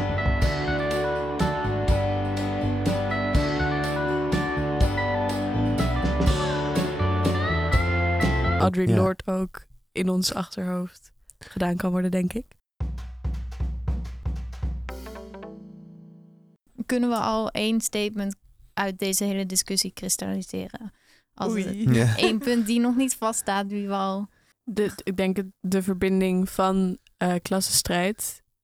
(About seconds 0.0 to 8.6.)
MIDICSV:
0, 0, Header, 1, 6, 480
1, 0, Start_track
1, 0, Key_signature, 2, "major"
1, 0, Tempo, 487013
1, 417, Time_signature, 3, 2, 24, 8
1, 8474, End_track
2, 0, Start_track
2, 0, Title_t, "Clean electric guitar"
2, 0, Program_c, 0, 27
2, 177, Note_on_c, 0, 76, 104
2, 644, Note_off_c, 0, 76, 0
2, 667, Note_on_c, 0, 78, 92
2, 780, Note_off_c, 0, 78, 0
2, 787, Note_on_c, 0, 74, 94
2, 1017, Note_off_c, 0, 74, 0
2, 1026, Note_on_c, 0, 71, 95
2, 1373, Note_off_c, 0, 71, 0
2, 1384, Note_on_c, 0, 69, 108
2, 1616, Note_off_c, 0, 69, 0
2, 3066, Note_on_c, 0, 76, 107
2, 3532, Note_off_c, 0, 76, 0
2, 3544, Note_on_c, 0, 78, 96
2, 3658, Note_off_c, 0, 78, 0
2, 3662, Note_on_c, 0, 74, 92
2, 3897, Note_off_c, 0, 74, 0
2, 3905, Note_on_c, 0, 71, 97
2, 4255, Note_off_c, 0, 71, 0
2, 4269, Note_on_c, 0, 74, 106
2, 4500, Note_off_c, 0, 74, 0
2, 4903, Note_on_c, 0, 83, 107
2, 5071, Note_off_c, 0, 83, 0
2, 5071, Note_on_c, 0, 81, 101
2, 5229, Note_off_c, 0, 81, 0
2, 5229, Note_on_c, 0, 80, 94
2, 5393, Note_off_c, 0, 80, 0
2, 5393, Note_on_c, 0, 79, 98
2, 5551, Note_off_c, 0, 79, 0
2, 5551, Note_on_c, 0, 78, 91
2, 5703, Note_off_c, 0, 78, 0
2, 5713, Note_on_c, 0, 76, 91
2, 5864, Note_off_c, 0, 76, 0
2, 5874, Note_on_c, 0, 74, 98
2, 6171, Note_off_c, 0, 74, 0
2, 6183, Note_on_c, 0, 74, 95
2, 6304, Note_on_c, 0, 71, 91
2, 6307, Note_off_c, 0, 74, 0
2, 6655, Note_on_c, 0, 73, 86
2, 6674, Note_off_c, 0, 71, 0
2, 6721, Note_off_c, 0, 73, 0
2, 6893, Note_on_c, 0, 74, 100
2, 7231, Note_off_c, 0, 74, 0
2, 7242, Note_on_c, 0, 76, 104
2, 7601, Note_off_c, 0, 76, 0
2, 7605, Note_on_c, 0, 77, 106
2, 8077, Note_off_c, 0, 77, 0
2, 8081, Note_on_c, 0, 76, 101
2, 8317, Note_off_c, 0, 76, 0
2, 8321, Note_on_c, 0, 77, 98
2, 8474, Note_off_c, 0, 77, 0
2, 8474, End_track
3, 0, Start_track
3, 0, Title_t, "Overdriven electric guitar"
3, 0, Program_c, 1, 29
3, 0, Note_on_c, 1, 71, 84
3, 417, Note_off_c, 1, 71, 0
3, 446, Note_on_c, 1, 69, 97
3, 1376, Note_on_c, 1, 50, 73
3, 1409, Note_off_c, 1, 69, 0
3, 1413, Note_on_c, 1, 69, 80
3, 1845, Note_off_c, 1, 50, 0
3, 1882, Note_off_c, 1, 69, 0
3, 1893, Note_on_c, 1, 71, 101
3, 2826, Note_off_c, 1, 71, 0
3, 2855, Note_on_c, 1, 71, 83
3, 3306, Note_off_c, 1, 71, 0
3, 3338, Note_on_c, 1, 69, 103
3, 4258, Note_on_c, 1, 50, 80
3, 4294, Note_off_c, 1, 69, 0
3, 4298, Note_on_c, 1, 69, 85
3, 4726, Note_off_c, 1, 50, 0
3, 4760, Note_off_c, 1, 69, 0
3, 4769, Note_on_c, 1, 71, 93
3, 5703, Note_off_c, 1, 71, 0
3, 5730, Note_on_c, 1, 71, 88
3, 6183, Note_off_c, 1, 71, 0
3, 6195, Note_on_c, 1, 66, 103
3, 6406, Note_on_c, 1, 69, 80
3, 6412, Note_off_c, 1, 66, 0
3, 6424, Note_on_c, 1, 66, 81
3, 6445, Note_on_c, 1, 62, 59
3, 6658, Note_off_c, 1, 62, 0
3, 6664, Note_off_c, 1, 66, 0
3, 6676, Note_on_c, 1, 66, 81
3, 6683, Note_off_c, 1, 69, 0
3, 7131, Note_on_c, 1, 50, 90
3, 7145, Note_off_c, 1, 66, 0
3, 7157, Note_on_c, 1, 66, 98
3, 7370, Note_off_c, 1, 66, 0
3, 7382, Note_on_c, 1, 66, 68
3, 7601, Note_off_c, 1, 50, 0
3, 7606, Note_off_c, 1, 66, 0
3, 7618, Note_on_c, 1, 57, 104
3, 7855, Note_on_c, 1, 69, 82
3, 7874, Note_on_c, 1, 65, 83
3, 7887, Note_on_c, 1, 60, 73
3, 8082, Note_off_c, 1, 57, 0
3, 8093, Note_off_c, 1, 60, 0
3, 8094, Note_on_c, 1, 57, 79
3, 8102, Note_off_c, 1, 65, 0
3, 8115, Note_off_c, 1, 69, 0
3, 8474, Note_off_c, 1, 57, 0
3, 8474, End_track
4, 0, Start_track
4, 0, Title_t, "Steel-string acoustic guitar"
4, 0, Program_c, 2, 25
4, 0, Note_on_c, 2, 55, 64
4, 0, Note_on_c, 2, 59, 67
4, 0, Note_on_c, 2, 62, 70
4, 0, Note_on_c, 2, 69, 75
4, 152, Note_off_c, 2, 69, 0
4, 164, Note_on_c, 2, 69, 50
4, 169, Note_off_c, 2, 55, 0
4, 169, Note_off_c, 2, 62, 0
4, 177, Note_off_c, 2, 59, 0
4, 181, Note_on_c, 2, 62, 46
4, 196, Note_on_c, 2, 59, 39
4, 405, Note_on_c, 2, 50, 76
4, 410, Note_off_c, 2, 62, 0
4, 411, Note_off_c, 2, 69, 0
4, 411, Note_on_c, 2, 52, 83
4, 413, Note_off_c, 2, 59, 0
4, 417, Note_on_c, 2, 57, 83
4, 422, Note_on_c, 2, 62, 85
4, 430, Note_on_c, 2, 66, 79
4, 876, Note_off_c, 2, 52, 0
4, 888, Note_on_c, 2, 52, 66
4, 893, Note_off_c, 2, 50, 0
4, 896, Note_off_c, 2, 57, 0
4, 900, Note_on_c, 2, 57, 63
4, 905, Note_off_c, 2, 66, 0
4, 909, Note_off_c, 2, 62, 0
4, 913, Note_on_c, 2, 62, 64
4, 922, Note_on_c, 2, 66, 76
4, 1358, Note_off_c, 2, 52, 0
4, 1370, Note_on_c, 2, 52, 62
4, 1378, Note_off_c, 2, 57, 0
4, 1382, Note_on_c, 2, 57, 69
4, 1389, Note_off_c, 2, 66, 0
4, 1391, Note_off_c, 2, 62, 0
4, 1395, Note_on_c, 2, 62, 65
4, 1401, Note_on_c, 2, 66, 68
4, 1594, Note_off_c, 2, 66, 0
4, 1605, Note_on_c, 2, 66, 50
4, 1613, Note_off_c, 2, 62, 0
4, 1616, Note_off_c, 2, 52, 0
4, 1622, Note_off_c, 2, 57, 0
4, 1625, Note_on_c, 2, 62, 44
4, 1641, Note_on_c, 2, 57, 41
4, 1854, Note_off_c, 2, 66, 0
4, 1856, Note_on_c, 2, 55, 82
4, 1859, Note_off_c, 2, 57, 0
4, 1863, Note_on_c, 2, 59, 97
4, 1864, Note_off_c, 2, 62, 0
4, 1876, Note_on_c, 2, 62, 90
4, 1877, Note_on_c, 2, 69, 103
4, 2322, Note_off_c, 2, 55, 0
4, 2334, Note_on_c, 2, 55, 68
4, 2337, Note_off_c, 2, 59, 0
4, 2348, Note_on_c, 2, 59, 79
4, 2353, Note_off_c, 2, 62, 0
4, 2357, Note_on_c, 2, 62, 75
4, 2364, Note_off_c, 2, 69, 0
4, 2368, Note_on_c, 2, 69, 78
4, 2560, Note_off_c, 2, 69, 0
4, 2571, Note_on_c, 2, 69, 60
4, 2579, Note_off_c, 2, 55, 0
4, 2580, Note_off_c, 2, 62, 0
4, 2586, Note_off_c, 2, 59, 0
4, 2592, Note_on_c, 2, 62, 51
4, 2606, Note_on_c, 2, 59, 47
4, 2811, Note_off_c, 2, 59, 0
4, 2813, Note_on_c, 2, 55, 70
4, 2818, Note_off_c, 2, 69, 0
4, 2823, Note_on_c, 2, 59, 71
4, 2828, Note_off_c, 2, 62, 0
4, 2839, Note_on_c, 2, 62, 71
4, 2846, Note_on_c, 2, 69, 81
4, 3036, Note_off_c, 2, 69, 0
4, 3048, Note_on_c, 2, 69, 53
4, 3056, Note_off_c, 2, 62, 0
4, 3059, Note_off_c, 2, 55, 0
4, 3064, Note_off_c, 2, 59, 0
4, 3068, Note_on_c, 2, 62, 44
4, 3083, Note_on_c, 2, 59, 41
4, 3285, Note_on_c, 2, 50, 85
4, 3293, Note_off_c, 2, 59, 0
4, 3293, Note_off_c, 2, 62, 0
4, 3294, Note_on_c, 2, 52, 78
4, 3297, Note_off_c, 2, 69, 0
4, 3297, Note_on_c, 2, 57, 80
4, 3305, Note_on_c, 2, 62, 77
4, 3310, Note_on_c, 2, 66, 95
4, 3757, Note_off_c, 2, 52, 0
4, 3769, Note_on_c, 2, 52, 65
4, 3773, Note_off_c, 2, 57, 0
4, 3776, Note_off_c, 2, 50, 0
4, 3777, Note_on_c, 2, 57, 62
4, 3787, Note_off_c, 2, 62, 0
4, 3788, Note_off_c, 2, 66, 0
4, 3791, Note_on_c, 2, 62, 70
4, 3800, Note_on_c, 2, 66, 72
4, 3998, Note_off_c, 2, 66, 0
4, 4010, Note_on_c, 2, 66, 57
4, 4017, Note_off_c, 2, 52, 0
4, 4018, Note_off_c, 2, 62, 0
4, 4022, Note_off_c, 2, 57, 0
4, 4030, Note_on_c, 2, 62, 46
4, 4043, Note_on_c, 2, 57, 39
4, 4253, Note_on_c, 2, 52, 64
4, 4254, Note_off_c, 2, 57, 0
4, 4258, Note_off_c, 2, 66, 0
4, 4262, Note_off_c, 2, 62, 0
4, 4266, Note_on_c, 2, 57, 64
4, 4273, Note_on_c, 2, 62, 67
4, 4287, Note_on_c, 2, 66, 75
4, 4736, Note_off_c, 2, 52, 0
4, 4740, Note_on_c, 2, 55, 89
4, 4743, Note_off_c, 2, 57, 0
4, 4746, Note_on_c, 2, 59, 86
4, 4755, Note_off_c, 2, 62, 0
4, 4756, Note_off_c, 2, 66, 0
4, 4758, Note_on_c, 2, 62, 104
4, 4760, Note_on_c, 2, 69, 103
4, 5198, Note_off_c, 2, 55, 0
4, 5210, Note_off_c, 2, 59, 0
4, 5210, Note_on_c, 2, 55, 65
4, 5222, Note_on_c, 2, 59, 69
4, 5223, Note_off_c, 2, 62, 0
4, 5233, Note_off_c, 2, 69, 0
4, 5235, Note_on_c, 2, 62, 73
4, 5245, Note_on_c, 2, 69, 80
4, 5445, Note_off_c, 2, 69, 0
4, 5456, Note_on_c, 2, 69, 55
4, 5458, Note_off_c, 2, 55, 0
4, 5464, Note_off_c, 2, 59, 0
4, 5465, Note_off_c, 2, 62, 0
4, 5477, Note_on_c, 2, 62, 48
4, 5490, Note_on_c, 2, 59, 41
4, 5693, Note_on_c, 2, 55, 66
4, 5694, Note_off_c, 2, 59, 0
4, 5701, Note_off_c, 2, 69, 0
4, 5706, Note_off_c, 2, 62, 0
4, 5706, Note_on_c, 2, 59, 68
4, 5718, Note_on_c, 2, 62, 62
4, 5728, Note_on_c, 2, 69, 71
4, 5926, Note_off_c, 2, 69, 0
4, 5938, Note_on_c, 2, 69, 50
4, 5939, Note_off_c, 2, 55, 0
4, 5945, Note_off_c, 2, 59, 0
4, 5945, Note_off_c, 2, 62, 0
4, 5957, Note_on_c, 2, 62, 48
4, 5971, Note_on_c, 2, 59, 41
4, 6175, Note_on_c, 2, 50, 82
4, 6181, Note_off_c, 2, 69, 0
4, 6182, Note_off_c, 2, 62, 0
4, 6182, Note_on_c, 2, 54, 88
4, 6187, Note_off_c, 2, 59, 0
4, 6191, Note_on_c, 2, 57, 81
4, 6194, Note_on_c, 2, 62, 83
4, 6199, Note_on_c, 2, 69, 95
4, 6634, Note_off_c, 2, 54, 0
4, 6646, Note_on_c, 2, 54, 65
4, 6657, Note_off_c, 2, 57, 0
4, 6658, Note_off_c, 2, 62, 0
4, 6659, Note_off_c, 2, 50, 0
4, 6661, Note_on_c, 2, 57, 68
4, 6670, Note_on_c, 2, 62, 71
4, 6678, Note_off_c, 2, 69, 0
4, 6682, Note_on_c, 2, 69, 72
4, 7114, Note_off_c, 2, 54, 0
4, 7122, Note_off_c, 2, 57, 0
4, 7126, Note_on_c, 2, 54, 62
4, 7134, Note_on_c, 2, 57, 66
4, 7137, Note_off_c, 2, 62, 0
4, 7146, Note_off_c, 2, 69, 0
4, 7148, Note_on_c, 2, 62, 68
4, 7157, Note_on_c, 2, 69, 75
4, 7361, Note_off_c, 2, 69, 0
4, 7373, Note_off_c, 2, 54, 0
4, 7373, Note_on_c, 2, 69, 52
4, 7377, Note_off_c, 2, 57, 0
4, 7381, Note_off_c, 2, 62, 0
4, 7393, Note_on_c, 2, 62, 48
4, 7407, Note_on_c, 2, 57, 47
4, 7607, Note_on_c, 2, 53, 87
4, 7614, Note_off_c, 2, 57, 0
4, 7616, Note_off_c, 2, 69, 0
4, 7618, Note_on_c, 2, 60, 83
4, 7620, Note_off_c, 2, 62, 0
4, 7624, Note_on_c, 2, 65, 95
4, 7631, Note_on_c, 2, 69, 99
4, 8076, Note_off_c, 2, 53, 0
4, 8088, Note_on_c, 2, 53, 74
4, 8090, Note_off_c, 2, 60, 0
4, 8100, Note_off_c, 2, 65, 0
4, 8102, Note_on_c, 2, 60, 74
4, 8104, Note_off_c, 2, 69, 0
4, 8113, Note_on_c, 2, 65, 75
4, 8127, Note_on_c, 2, 69, 80
4, 8319, Note_off_c, 2, 69, 0
4, 8331, Note_on_c, 2, 69, 58
4, 8332, Note_off_c, 2, 53, 0
4, 8335, Note_off_c, 2, 65, 0
4, 8339, Note_off_c, 2, 60, 0
4, 8346, Note_on_c, 2, 65, 50
4, 8362, Note_on_c, 2, 60, 44
4, 8474, Note_off_c, 2, 60, 0
4, 8474, Note_off_c, 2, 65, 0
4, 8474, Note_off_c, 2, 69, 0
4, 8474, End_track
5, 0, Start_track
5, 0, Title_t, "Fingered electric bass"
5, 0, Program_c, 3, 33
5, 0, Note_on_c, 3, 31, 100
5, 376, Note_off_c, 3, 31, 0
5, 411, Note_on_c, 3, 38, 95
5, 643, Note_off_c, 3, 38, 0
5, 665, Note_on_c, 3, 38, 91
5, 1347, Note_off_c, 3, 38, 0
5, 1387, Note_on_c, 3, 38, 96
5, 1498, Note_off_c, 3, 38, 0
5, 1619, Note_on_c, 3, 32, 92
5, 1846, Note_off_c, 3, 32, 0
5, 1852, Note_on_c, 3, 31, 96
5, 2541, Note_off_c, 3, 31, 0
5, 2591, Note_on_c, 3, 31, 107
5, 3272, Note_off_c, 3, 31, 0
5, 3299, Note_on_c, 3, 38, 100
5, 3530, Note_off_c, 3, 38, 0
5, 3548, Note_on_c, 3, 38, 97
5, 4230, Note_off_c, 3, 38, 0
5, 4257, Note_on_c, 3, 38, 98
5, 4375, Note_off_c, 3, 38, 0
5, 4501, Note_on_c, 3, 38, 85
5, 4731, Note_off_c, 3, 38, 0
5, 4737, Note_on_c, 3, 31, 96
5, 5424, Note_off_c, 3, 31, 0
5, 5462, Note_on_c, 3, 33, 85
5, 5680, Note_off_c, 3, 33, 0
5, 5699, Note_on_c, 3, 35, 88
5, 5918, Note_off_c, 3, 35, 0
5, 5942, Note_on_c, 3, 37, 90
5, 6159, Note_off_c, 3, 37, 0
5, 6183, Note_on_c, 3, 38, 97
5, 6865, Note_off_c, 3, 38, 0
5, 6902, Note_on_c, 3, 42, 103
5, 7356, Note_off_c, 3, 42, 0
5, 7384, Note_on_c, 3, 40, 97
5, 7610, Note_off_c, 3, 40, 0
5, 7620, Note_on_c, 3, 41, 114
5, 8074, Note_off_c, 3, 41, 0
5, 8100, Note_on_c, 3, 36, 101
5, 8326, Note_off_c, 3, 36, 0
5, 8337, Note_on_c, 3, 41, 106
5, 8474, Note_off_c, 3, 41, 0
5, 8474, End_track
6, 0, Start_track
6, 0, Title_t, "Drums"
6, 93, Note_on_c, 9, 47, 69
6, 192, Note_off_c, 9, 47, 0
6, 254, Note_on_c, 9, 43, 104
6, 353, Note_off_c, 9, 43, 0
6, 410, Note_on_c, 9, 54, 93
6, 413, Note_on_c, 9, 49, 93
6, 413, Note_on_c, 9, 51, 67
6, 414, Note_on_c, 9, 36, 113
6, 508, Note_off_c, 9, 54, 0
6, 512, Note_off_c, 9, 49, 0
6, 512, Note_off_c, 9, 51, 0
6, 513, Note_off_c, 9, 36, 0
6, 775, Note_on_c, 9, 54, 29
6, 874, Note_off_c, 9, 54, 0
6, 894, Note_on_c, 9, 54, 95
6, 895, Note_on_c, 9, 51, 69
6, 993, Note_off_c, 9, 54, 0
6, 994, Note_off_c, 9, 51, 0
6, 1138, Note_on_c, 9, 54, 30
6, 1236, Note_off_c, 9, 54, 0
6, 1373, Note_on_c, 9, 51, 69
6, 1376, Note_on_c, 9, 54, 92
6, 1383, Note_on_c, 9, 38, 84
6, 1472, Note_off_c, 9, 51, 0
6, 1474, Note_off_c, 9, 54, 0
6, 1482, Note_off_c, 9, 38, 0
6, 1617, Note_on_c, 9, 54, 28
6, 1716, Note_off_c, 9, 54, 0
6, 1851, Note_on_c, 9, 51, 74
6, 1855, Note_on_c, 9, 54, 85
6, 1856, Note_on_c, 9, 36, 111
6, 1950, Note_off_c, 9, 51, 0
6, 1953, Note_off_c, 9, 54, 0
6, 1955, Note_off_c, 9, 36, 0
6, 2214, Note_on_c, 9, 54, 29
6, 2313, Note_off_c, 9, 54, 0
6, 2332, Note_on_c, 9, 54, 88
6, 2336, Note_on_c, 9, 51, 76
6, 2430, Note_off_c, 9, 54, 0
6, 2435, Note_off_c, 9, 51, 0
6, 2573, Note_on_c, 9, 54, 29
6, 2671, Note_off_c, 9, 54, 0
6, 2814, Note_on_c, 9, 51, 71
6, 2814, Note_on_c, 9, 54, 88
6, 2824, Note_on_c, 9, 38, 87
6, 2913, Note_off_c, 9, 51, 0
6, 2913, Note_off_c, 9, 54, 0
6, 2923, Note_off_c, 9, 38, 0
6, 3058, Note_on_c, 9, 54, 27
6, 3156, Note_off_c, 9, 54, 0
6, 3296, Note_on_c, 9, 49, 101
6, 3299, Note_on_c, 9, 36, 117
6, 3300, Note_on_c, 9, 54, 85
6, 3395, Note_off_c, 9, 49, 0
6, 3398, Note_off_c, 9, 36, 0
6, 3399, Note_off_c, 9, 54, 0
6, 3780, Note_on_c, 9, 51, 69
6, 3781, Note_on_c, 9, 54, 91
6, 3879, Note_off_c, 9, 51, 0
6, 3880, Note_off_c, 9, 54, 0
6, 4022, Note_on_c, 9, 54, 30
6, 4121, Note_off_c, 9, 54, 0
6, 4258, Note_on_c, 9, 54, 97
6, 4260, Note_on_c, 9, 51, 67
6, 4270, Note_on_c, 9, 38, 80
6, 4356, Note_off_c, 9, 54, 0
6, 4359, Note_off_c, 9, 51, 0
6, 4368, Note_off_c, 9, 38, 0
6, 4505, Note_on_c, 9, 54, 31
6, 4603, Note_off_c, 9, 54, 0
6, 4735, Note_on_c, 9, 51, 72
6, 4739, Note_on_c, 9, 36, 115
6, 4744, Note_on_c, 9, 54, 94
6, 4834, Note_off_c, 9, 51, 0
6, 4838, Note_off_c, 9, 36, 0
6, 4843, Note_off_c, 9, 54, 0
6, 5217, Note_on_c, 9, 51, 66
6, 5217, Note_on_c, 9, 54, 110
6, 5315, Note_off_c, 9, 54, 0
6, 5316, Note_off_c, 9, 51, 0
6, 5339, Note_on_c, 9, 54, 33
6, 5438, Note_off_c, 9, 54, 0
6, 5572, Note_on_c, 9, 54, 30
6, 5671, Note_off_c, 9, 54, 0
6, 5695, Note_on_c, 9, 54, 103
6, 5701, Note_on_c, 9, 51, 68
6, 5711, Note_on_c, 9, 38, 87
6, 5794, Note_off_c, 9, 54, 0
6, 5800, Note_off_c, 9, 51, 0
6, 5810, Note_off_c, 9, 38, 0
6, 5817, Note_on_c, 9, 54, 33
6, 5916, Note_off_c, 9, 54, 0
6, 5934, Note_on_c, 9, 54, 33
6, 5953, Note_on_c, 9, 38, 67
6, 6033, Note_off_c, 9, 54, 0
6, 6052, Note_off_c, 9, 38, 0
6, 6111, Note_on_c, 9, 38, 88
6, 6170, Note_on_c, 9, 54, 105
6, 6182, Note_on_c, 9, 36, 117
6, 6182, Note_on_c, 9, 57, 127
6, 6210, Note_off_c, 9, 38, 0
6, 6269, Note_off_c, 9, 54, 0
6, 6280, Note_off_c, 9, 36, 0
6, 6281, Note_off_c, 9, 57, 0
6, 6657, Note_on_c, 9, 54, 109
6, 6661, Note_on_c, 9, 51, 86
6, 6671, Note_on_c, 9, 38, 95
6, 6755, Note_off_c, 9, 54, 0
6, 6759, Note_off_c, 9, 51, 0
6, 6769, Note_off_c, 9, 38, 0
6, 6778, Note_on_c, 9, 54, 33
6, 6877, Note_off_c, 9, 54, 0
6, 7141, Note_on_c, 9, 54, 93
6, 7145, Note_on_c, 9, 51, 86
6, 7154, Note_on_c, 9, 38, 93
6, 7240, Note_off_c, 9, 54, 0
6, 7243, Note_off_c, 9, 51, 0
6, 7253, Note_off_c, 9, 38, 0
6, 7613, Note_on_c, 9, 54, 95
6, 7620, Note_on_c, 9, 51, 93
6, 7623, Note_on_c, 9, 36, 124
6, 7712, Note_off_c, 9, 54, 0
6, 7719, Note_off_c, 9, 51, 0
6, 7721, Note_off_c, 9, 36, 0
6, 8090, Note_on_c, 9, 54, 101
6, 8104, Note_on_c, 9, 51, 83
6, 8114, Note_on_c, 9, 38, 96
6, 8189, Note_off_c, 9, 54, 0
6, 8202, Note_off_c, 9, 51, 0
6, 8212, Note_off_c, 9, 38, 0
6, 8474, End_track
0, 0, End_of_file